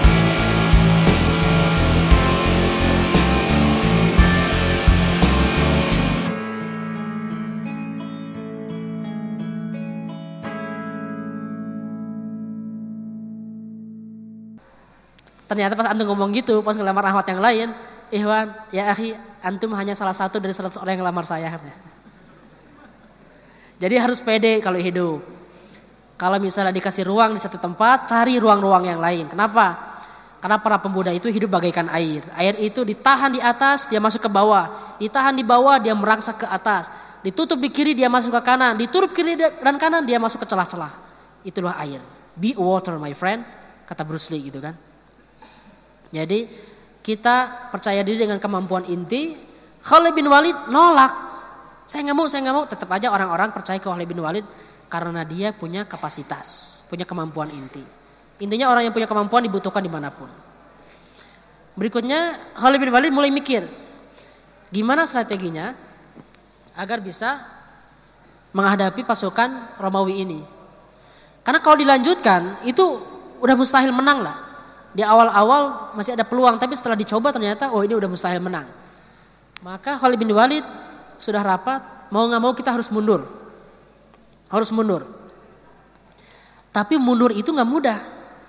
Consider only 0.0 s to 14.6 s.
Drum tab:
RD |xxxxxx|xxxxxx|xxxxxx|------|
SD |---o--|---o--|---o--|------|
BD |o-o---|o-----|o-o---|------|

RD |------|------|------|
SD |------|------|------|
BD |------|------|------|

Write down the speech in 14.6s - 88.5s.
Ternyata pas antum ngomong gitu, pas ngelamar ahwat yang lain, Ikhwan, ya akhi, antum hanya salah satu dari 100 orang yang lamar saya. Jadi harus pede kalau hidup. Kalau misalnya dikasih ruang di satu tempat, cari ruang-ruang yang lain. Kenapa? Karena para pemuda itu hidup bagaikan air. Air itu ditahan di atas, dia masuk ke bawah. Ditahan di bawah, dia merangsek ke atas. Ditutup di kiri, dia masuk ke kanan. Ditutup kiri dan kanan, dia masuk ke celah-celah. Itulah air. Be water, my friend. Kata Bruce Lee gitu kan. Jadi kita percaya diri dengan kemampuan inti. Khalid bin Walid nolak. Saya nggak mau, saya nggak mau. Tetap aja orang-orang percaya ke Khalid bin Walid karena dia punya kapasitas, punya kemampuan inti. Intinya orang yang punya kemampuan dibutuhkan di mana pun. Berikutnya Khalid bin Walid mulai mikir gimana strateginya agar bisa menghadapi pasukan Romawi ini. Karena kalau dilanjutkan itu udah mustahil menang lah. Di awal-awal masih ada peluang, tapi setelah dicoba ternyata oh ini udah mustahil menang. Maka Khalid bin Walid sudah rapat, mau nggak mau kita harus mundur. Harus mundur. Tapi mundur itu nggak mudah.